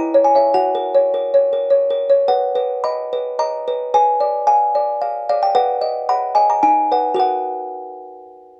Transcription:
0.00 0.52 E4 medium
0.00 0.23 A#5 medium
0.14 0.34 C#5 soft
0.24 0.53 G#5 medium
0.35 0.52 C#5 soft
0.35 0.53 E5 soft
0.54 2.25 F#4 medium
0.54 1.97 F#5 medium
0.75 1.06 A#4 soft
0.95 1.25 C#5 soft
1.14 1.45 A#4 soft
1.34 1.65 C#5 soft
1.53 1.84 A#4 soft
1.70 2.02 C#5 soft
1.90 2.21 A#4 soft
2.10 2.29 C#5 soft
2.28 2.54 B4 medium
2.28 2.82 F#5 medium
2.55 3.01 B4 medium
2.84 3.29 D#5 soft
2.84 3.37 B5 medium
3.13 3.56 B4 soft
3.39 3.83 D#5 soft
3.39 3.92 A#5 medium
3.68 3.93 B4 soft
3.94 5.51 B4 medium
3.94 4.46 G#5 loud
4.20 4.64 D5 medium
4.47 4.91 F5 medium
4.47 5.25 G#5 medium
4.75 5.18 D5 medium
5.02 5.28 F5 medium
5.29 5.56 D5 soft
5.29 5.42 F5 medium
5.43 5.56 G5 loud
5.55 6.61 B4 medium
5.55 6.07 F#5 loud
5.81 6.25 D#5 medium
6.09 6.53 F#5 medium
6.09 6.36 B5 loud
6.35 6.63 D#5 medium
6.35 6.50 G#5 medium
6.50 6.64 A#5 medium
6.63 7.18 D#4 medium
6.63 7.17 G#5 loud
6.92 7.17 B4 soft
6.92 7.17 F#5 soft
7.14 8.60 F#4 medium
7.14 8.60 A#4 medium
7.20 8.58 F#5 medium

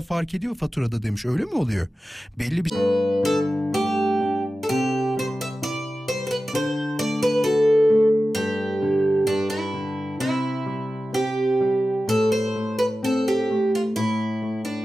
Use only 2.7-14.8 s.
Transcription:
2.70 3.20 B4 medium
2.75 4.65 G2 medium
3.23 3.71 D3 soft
3.23 3.38 A4 medium
3.72 4.20 A3 soft
3.72 4.42 G4 medium
4.21 4.68 D4 soft
4.63 4.69 A4 medium
4.69 6.49 C3 medium
4.69 5.13 G4 medium
5.17 5.61 G3 soft
5.17 5.25 C5 medium
5.41 5.47 E5 medium
5.62 6.06 E4 soft
5.62 6.08 D5 medium
6.08 6.52 G3 soft
6.08 6.25 C5 medium
6.27 6.30 C5 medium
6.31 6.36 B4 medium
6.48 6.54 D5 medium
6.53 8.30 D3 medium
6.53 6.99 C5 medium
6.99 7.42 A3 soft
6.99 7.22 D5 medium
7.23 7.45 B4 medium
7.44 7.88 F#4 soft
7.44 8.07 A4 medium
7.90 8.33 A3 soft
8.35 9.24 G2 medium
8.35 9.22 G4 loud
8.82 9.26 D3 soft
9.27 10.16 G2 medium
9.27 9.48 D4 medium
9.50 10.15 E4 medium
9.73 10.18 D3 soft
10.20 12.06 C3 medium
10.20 11.10 E4 medium
10.66 11.12 G3 soft
11.13 11.60 C4 soft
11.13 12.06 G4 medium
11.61 12.07 G3 soft
12.08 13.92 A2 medium
12.08 12.31 A4 medium
12.32 12.76 C5 medium
12.56 13.02 A3 soft
12.79 12.85 B4 medium
13.03 13.49 C4 soft
13.03 13.28 A4 medium
13.28 13.71 G4 medium
13.50 13.95 A3 soft
13.75 13.81 F4 medium
13.96 14.84 A2 medium
13.96 14.61 E4 medium
14.42 14.84 A3 soft
14.65 14.84 D4 medium

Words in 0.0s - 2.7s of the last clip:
fark ediyor faturada demiş. Öyle mi oluyor? Belli bir